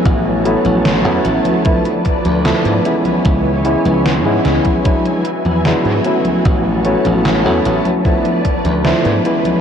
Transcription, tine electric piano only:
\new Staff \with { instrumentName = "Tine electric piano" } { \time 4/4 \key a \major \tempo 4 = 75 <fis a b cis' e'>8 <fis a b cis' e'>8. <fis a b cis' e'>8. <f a b d' e'>8 r8 <f a b d' e'>8 <e gis b cis' e'>8~ | <e gis b cis' e'>8 <e gis b cis' e'>8. <e gis b cis' e'>8. <fis gis b d' e'>8 r8 <fis gis b d' e'>8 <fis a b cis' e'>8~ | <fis a b cis' e'>8 <fis a b cis' e'>8. <fis a b cis' e'>8. <f a b d' e'>8 r8 <f a b d' e'>8 <e gis b cis' e'>8 | }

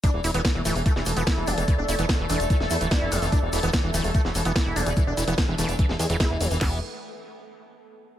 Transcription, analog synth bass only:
\new Staff \with { instrumentName = "Analog synth bass" } { \clef bass \time 4/4 \tempo 4 = 146 r16 e,,16 e,,16 e,,16 r16 e,,16 d,,16 e,,16 r16 e,,16 e,,16 e,,16 r16 e,,16 e,,16 e,,16 | r16 e,,16 e,,16 e,,16 r16 e,,16 e,,16 e,,16 r16 e,,16 e,16 d,,16 r16 f,,16 f,,16 f,,16 | r16 e,,16 e,,16 e,,16 r16 e,,16 d,,16 e,,16 r16 e,,16 e,,16 e,,16 r16 e,,16 e,,16 e,,16 | r16 e,,16 e,,16 e,,16 r16 e,,16 e,,16 e,,16 r16 e,,16 e,16 e,,16 r16 e,,16 e,,16 e,,16 |
e,,8 r2. r8 | }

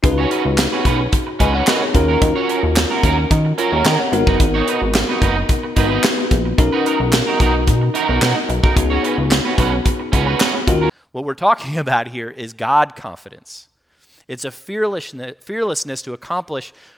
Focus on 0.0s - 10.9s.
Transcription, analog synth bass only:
\new Staff \with { instrumentName = "Analog synth bass" } { \clef bass \time 4/4 \key des \mixolydian \tempo 4 = 110 des,8 r16 des,8 r16 ces,8 r8 des,8 r8 ees,8 | ees,16 r8 ees,8 r16 ees,8 ees8 r16 ees,16 ees16 r16 aes,,16 ges,,16 | aes,,8 r16 aes,,8 r16 ges,,8 r8 aes,,8 r8 bes,,8 | b,,16 r8 b,,8 r16 b,,8 b,8 r16 b,,16 b,16 r16 b,,16 b,,16 |
des,8 r16 des,8 r16 ces,8 r8 des,8 r8 ees,8 | }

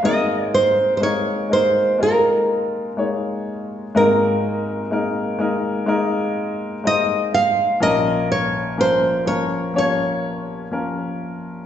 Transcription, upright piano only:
\new Staff \with { instrumentName = "Upright piano" } { \time 4/4 \key aes \major \tempo 4 = 62 << { <aes bes ees' bes'>4 <aes bes ees' bes'>8 <aes bes ees' bes'>8 <aes bes ees' f'>4 <aes bes ees' des''>4 | <aes bes ees' bes'>4 <aes bes ees' bes'>8 <aes bes ees' bes'>8 <aes bes ees' bes'>4 <aes bes ees' c''>4 | <f bes des' bes'>4 <f bes des' bes'>8 <f bes des' bes'>8 <f bes des' des''>4 <f bes des' bes'>4 | } \\ { <aes,, aes,>1 | <aes,, aes,>1 | <bes,, bes,>1 | } >> }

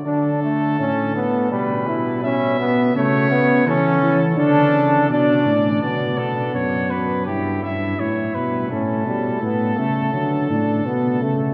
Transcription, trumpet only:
\new Staff \with { instrumentName = "Trumpet" } { \time 4/4 \key d \major \tempo 4 = 83 a'2 b'4 e''4 | cis''4 a'4 a'4 d''4 | d''8 a'8 cis''8 b'8 g'8 e''8 cis''8 b'8 | a'1 | }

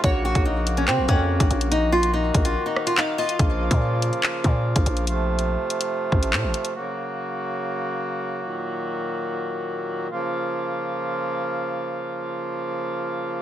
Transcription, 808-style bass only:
\new Staff \with { instrumentName = "808-style bass" } { \clef bass \time 4/4 \key bes \minor \tempo 4 = 143 bes,,8. bes,,4~ bes,,16 des16 bes,,16 f,8. bes,,16 bes,,8~ | bes,,4. bes,,8 r2 | bes,,8. bes,4 r8. bes,8. bes,,16 bes,,8~ | bes,,4~ bes,,16 r4 r16 a,,8 bes,16 a,,16 r8 |
r1 | r1 | r1 | r1 | }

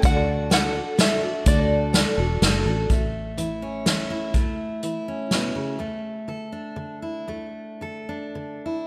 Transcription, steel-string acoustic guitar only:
\new Staff \with { instrumentName = "Steel-string acoustic guitar" } { \time 3/4 \key d \major \tempo 4 = 125 << { r2. | r2. | a4 e'8 cis'4 e'8 | a4 e'8 cis'4. |
a4 a'8 d'4 e'8 | a4 a'8 d'4 e'8 | } \\ { r2. | r2. | a,4 e4 e4 | a,4 e4 b,8 cis8 |
d,4 d4 d4 | d,4 d4 d4 | } >> }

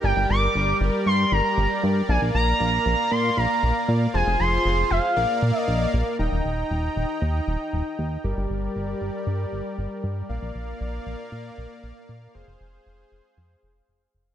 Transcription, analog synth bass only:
\new Staff \with { instrumentName = "Analog synth bass" } { \clef bass \time 4/4 \key bes \mixolydian \tempo 4 = 117 g,,16 g,,16 g,,16 r16 g,,16 r16 g,,16 r16 g,16 r16 g,,16 r16 g,,16 r16 g,16 r16 | bes,,16 bes,,16 bes,,16 r16 bes,,16 r16 bes,,16 r16 bes,16 r16 bes,,16 r16 bes,,16 r16 bes,16 r16 | f,,16 f,,16 f,,16 r16 f,,16 r16 f,,16 r16 bes,,16 r16 bes,16 r16 bes,,16 r16 bes,,16 r16 | ees,,16 ees,,16 ees,,16 r16 ees,,16 r16 ees,,16 r16 ees,16 r16 ees,,16 r16 ees,,16 r16 ees,16 r16 |
g,,16 g,,16 g,,16 r16 g,,16 r16 g,,16 r16 g,16 r16 g,,16 r16 g,,16 r16 g,16 r16 | bes,,16 bes,,16 bes,,16 r16 bes,,16 r16 bes,,16 r16 bes,16 r16 bes,,16 r16 bes,,16 r16 bes,16 r16 | f,,16 f,,16 f,,16 r16 f,,16 r16 f,,16 r16 f,16 r16 f,,16 r16 f,,16 r16 f,,16 r16 | }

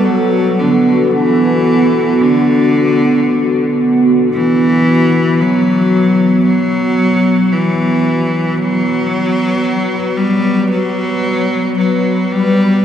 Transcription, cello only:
\new Staff \with { instrumentName = "Cello" } { \clef bass \time 4/4 \key b \minor \tempo 4 = 56 fis8 d8 e4 d4. r8 | e4 fis4 fis4 e4 | fis4. g8 fis4 fis8 g8 | }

